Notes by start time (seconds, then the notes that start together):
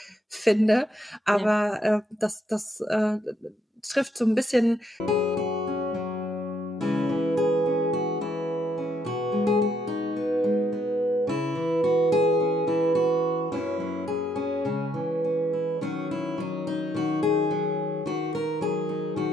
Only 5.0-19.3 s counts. Already playing: F#2 F#3
5.08 G#4
5.37 F#4
5.67 C#4
5.94 F#3
6.81 C#3 E3 G#3 C#4 E4
7.09 E3
7.37 G#4
7.66 C#4
7.93 F#4
8.21 E3 E4
8.78 C#4
9.05 B2 F#4
9.32 G#3
9.47 G#4
9.62 F#4
9.87 D#4
10.16 B3
10.44 G#3
10.73 B3
11.27 C#3 E4
11.55 E3
11.84 F#4
12.12 G#4
12.40 C#4
12.67 E3 E4
12.95 F#4
13.52 F#2 F#3 A#3 C#4 E4
13.80 F#3
14.08 G#4
14.36 C#4
14.65 C#3 G#3
14.94 E3
15.24 C#4
15.53 E4
15.81 D#3 F#3 C#4 F#4
16.11 E4
16.38 F#3 D#4
16.67 D#4
16.94 D#3 F#4
17.23 G#4
17.51 F#3
18.06 D#3 F#4
18.35 A#4
18.61 F#3 G#4
18.89 D#4
19.16 D#3 F#4